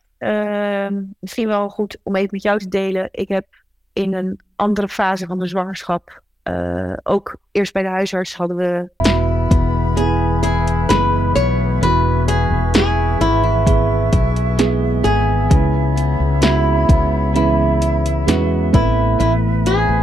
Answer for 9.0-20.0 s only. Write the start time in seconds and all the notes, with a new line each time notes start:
Already playing: E1 E2 E3 B3 E4 G#4 B4 E5 B5
9.04 B3 E4 F#4, snare, closed hi-hat
9.50 E1 B3, kick, closed hi-hat
9.96 E3 B3 E4 G#4, closed hi-hat
10.43 E4 G#4, closed hi-hat
10.67 closed hi-hat
10.89 F#1 G#3 B3 E4 G#4 B4, snare, closed hi-hat
11.35 B1 B3 C#5, closed hi-hat
11.82 E1 E2 E3 B3 E4 F#4 B4 C#6, closed hi-hat
12.28 B3 G#4, closed hi-hat
12.50 E1
12.74 B3 E4 G#4, snare, closed hi-hat
13.21 G#1 B3 E4, closed hi-hat
13.44 E4
13.66 E3 B3 E4 G#4, kick, closed hi-hat
14.13 B1 E4, kick, closed hi-hat
14.36 closed hi-hat
14.58 G#3 B3 E4 G#4, snare, closed hi-hat
15.04 G#1 B3 G#4, closed hi-hat
15.50 C#2 C#3 G#3 B3 C#4 E4 B4 C#5 B5, kick, closed hi-hat
15.96 B3, closed hi-hat
16.20 C#2
16.41 G#3 B3 C#4 E4 F#4, snare, closed hi-hat
16.89 C#2 B3, kick, closed hi-hat
17.34 E3 G#3 B3 C#4 E4 B4, closed hi-hat
17.81 E4, closed hi-hat
18.06 closed hi-hat
18.27 E2 G#3 B3 C#4 E4 F#4 B4, snare, closed hi-hat
18.72 A1 A2 A3 B3 C4 E4 B4 B5, kick, closed hi-hat
19.19 A1 A2 E4, closed hi-hat
19.66 C4 G#4, closed hi-hat
19.89 A1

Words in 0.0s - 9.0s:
ehm, misschien wel goed om even met jou te delen. Ik heb in een andere fase van de zwangerschap, eh, ook eerst bij de huisarts hadden we